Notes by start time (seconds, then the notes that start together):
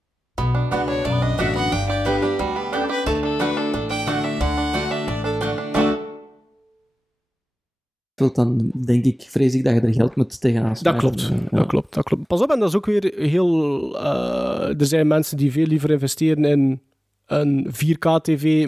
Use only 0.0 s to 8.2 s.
0.38 B1 B2 B3
0.55 D4
0.71 C#2 B3 D4 F#4 D5 F#5
0.88 D4 C#5
1.05 B1 F#2 A3 D5
1.12 B3
1.22 D4 D#5
1.38 A1 D3 B3 D4 F#4 D5 E5 F#5
1.55 B3 F#5
1.72 G1 G2 D4 G5
1.89 G4 D5
2.05 D3 G3 B3 G4 B4 D5 G5
2.22 B3 D4 G4
2.39 D2 B2 G3 F#4
2.56 B3 G4
2.73 B3 C#4 D4 G4 A4 D5 G5
2.89 G4 B4
3.06 D2 D3 A3 A4
3.23 D4 A4
3.39 D3 A3 D4 F#4 B4 D5 F#5
3.57 D4 A4
3.74 A1 A2 D4
3.90 D4 G5
4.06 D3 A3 D4 F#4 D5 F#5
4.24 D4 E5
4.40 D2 D3 F#5
4.57 D4
4.73 D3 A3 D4 F#4 D5 F#5
4.91 D4 E5
5.07 A1 A2 D4 D5
5.24 D4 A4
5.41 D3 A3 D4 F#4 D5 F#5
5.58 D4
5.74 D2 D3 A3 D4 F#4 A4 D5 F#5
5.79 F#4 A4